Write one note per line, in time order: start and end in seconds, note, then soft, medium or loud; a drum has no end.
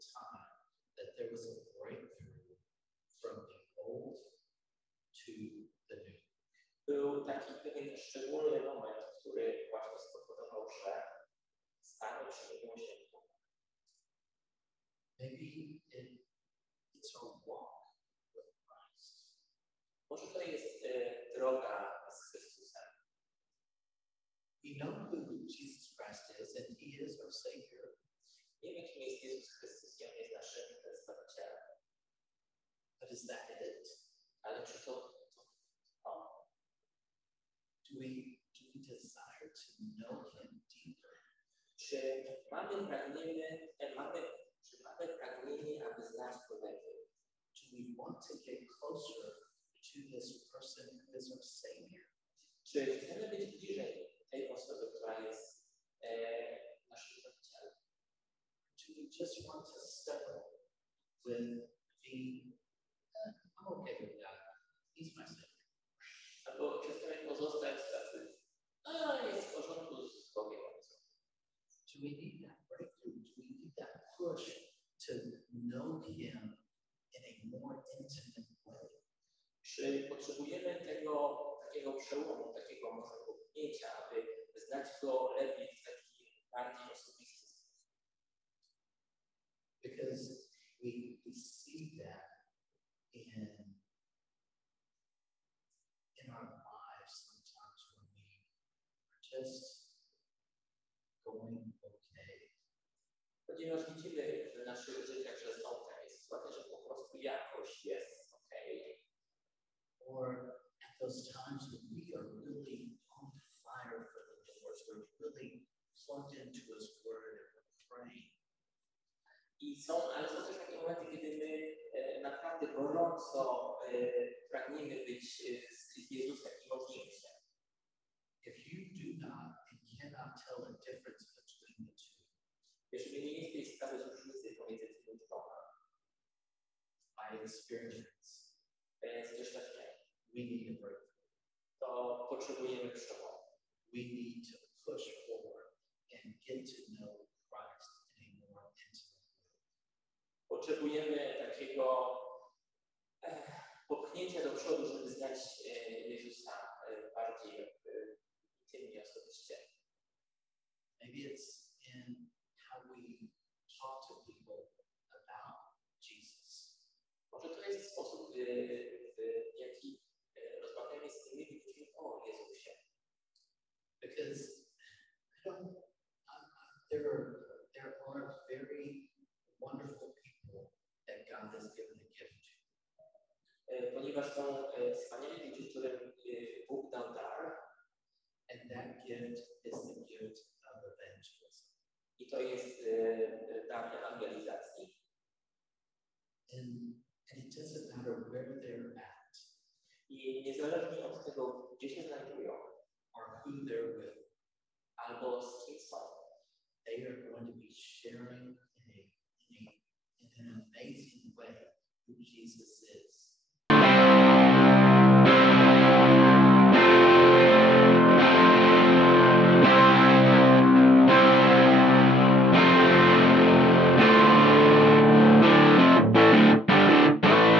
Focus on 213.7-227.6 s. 213.70 213.80 A2 medium
213.70 213.81 D3 medium
213.70 213.82 A3 medium
213.70 213.82 F4 medium
213.81 215.24 C3 loud
213.81 215.25 G3 loud
213.81 215.26 C4 medium
213.81 215.27 E4 loud
213.81 215.27 G4 loud
213.81 215.29 C5 loud
215.25 216.71 C3 medium
215.25 216.71 G3 loud
215.25 216.74 C4 loud
215.25 216.72 E4 loud
215.25 216.72 G4 loud
215.25 216.75 C5 loud
216.72 218.17 F2 medium
216.72 218.17 C3 loud
216.72 218.18 F3 loud
216.72 218.19 A3 loud
216.72 218.21 C4 loud
216.72 218.19 F4 loud
218.18 219.62 F2 loud
218.18 219.62 C3 medium
218.18 219.63 F3 loud
218.18 219.64 A3 loud
218.18 219.64 C4 loud
218.18 219.64 F4 loud
219.63 221.06 C3 loud
219.63 221.08 G3 medium
219.63 221.08 C4 loud
219.63 221.08 E4 loud
219.63 221.09 G4 loud
219.63 221.11 C5 loud
221.07 222.52 C3 medium
221.07 222.52 G3 medium
221.07 222.52 C4 loud
221.07 222.53 E4 loud
221.07 222.53 G4 medium
221.07 222.53 C5 loud
222.53 223.96 F2 loud
222.53 223.97 C3 loud
222.53 224.00 F3 medium
222.53 224.00 A3 loud
222.53 223.98 C4 loud
222.53 224.02 F4 loud
223.99 225.40 D2 loud
223.99 225.41 A2 medium
223.99 225.41 D3 loud
223.99 225.42 A3 loud
223.99 225.43 F4 loud
225.42 225.77 D2 medium
225.42 225.78 A2 loud
225.42 225.78 D3 loud
225.77 225.95 F2 loud
225.77 225.96 C3 loud
225.77 225.96 F3 loud
225.97 226.11 D2 medium
225.97 226.11 A2 medium
226.14 226.31 A2 medium
226.14 226.32 E3 loud
226.14 226.33 A3 loud
226.32 226.50 D2 loud
226.32 226.50 A2 loud
226.32 226.51 D3 loud
226.51 muted overdriven electric guitar stroke medium
226.69 226.86 G2 medium
226.69 226.87 D3 loud
226.69 226.87 G3 loud
226.87 227.04 D2 loud
226.87 227.05 A2 loud
226.87 227.05 D3 loud
227.06 muted overdriven electric guitar stroke medium
227.23 227.58 A2 loud
227.23 227.58 E3 loud
227.23 227.59 A3 loud